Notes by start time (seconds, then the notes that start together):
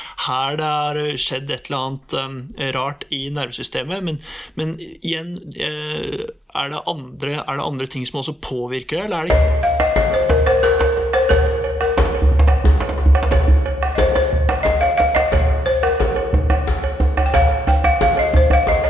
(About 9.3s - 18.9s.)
9.30 D#5, bombo low, djembe slap, djembe bass
9.63 F5
9.80 D#5, bombo rim, djembe slap
9.96 D#5, cowbell, djembe slap, djembe tone, djembe bass
10.13 C5, cowbell
10.29 A#4, bombo low, djembe slap
10.46 C5, bombo rim, cowbell
10.63 A#4, djembe slap
10.80 A#4, cowbell, djembe slap
10.97 bombo rim, djembe tone
11.13 C5, bombo rim, cowbell
11.29 A#4, bombo low, cowbell, djembe slap, djembe bass
11.64 cowbell
11.81 A#4, bombo rim
11.97 cowbell, djembe slap, djembe tone, djembe bass
12.05 djembe slap
12.15 cowbell
12.22 djembe bass
12.32 bombo low
12.39 djembe slap
12.47 bombo rim, cowbell, djembe slap
12.64 djembe slap, djembe bass
12.80 cowbell, djembe slap
12.89 djembe slap
12.98 bombo rim, djembe tone
13.06 djembe bass
13.15 bombo rim, cowbell
13.23 djembe slap
13.31 bombo low, cowbell, djembe slap, djembe bass
13.48 djembe bass
13.66 cowbell
13.83 bombo rim
13.95 C5 D#5, cowbell, djembe slap, djembe tone, djembe bass
14.15 C5, cowbell, djembe slap
14.33 bombo low
14.49 bombo rim, cowbell, djembe slap
14.63 D#5, djembe slap, djembe bass
14.81 F5, cowbell
14.98 F5, bombo rim, djembe slap, djembe tone
15.15 D#5, bombo rim, cowbell, djembe slap
15.32 bombo low, cowbell, djembe slap, djembe bass
15.49 bombo rim, djembe slap
15.66 C5, cowbell
15.83 A#4, bombo rim
16.00 cowbell, djembe slap, djembe tone, djembe bass
16.16 bombo rim, cowbell
16.33 bombo low, djembe tone
16.50 bombo rim, cowbell, djembe tone
16.67 djembe slap, djembe bass
16.84 cowbell
17.00 bombo rim, djembe tone
17.17 bombo rim, cowbell, djembe tone
17.26 G5
17.34 F5, bombo low, cowbell, djembe slap, djembe bass
17.67 G5, cowbell, djembe tone
17.84 F5, bombo rim, djembe tone
18.01 F5, cowbell, djembe slap, djembe tone, djembe bass
18.17 D#5, cowbell
18.34 C5, bombo low, djembe tone
18.50 F5, bombo rim, cowbell, djembe tone
18.67 D#5, djembe slap, djembe bass
18.84 D#5, cowbell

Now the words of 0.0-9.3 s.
her, det har skjedd et eller annet um, rart i nervesystemet. Men, men igjen er det, andre, er det, andre, ting som også påvirker det, eller er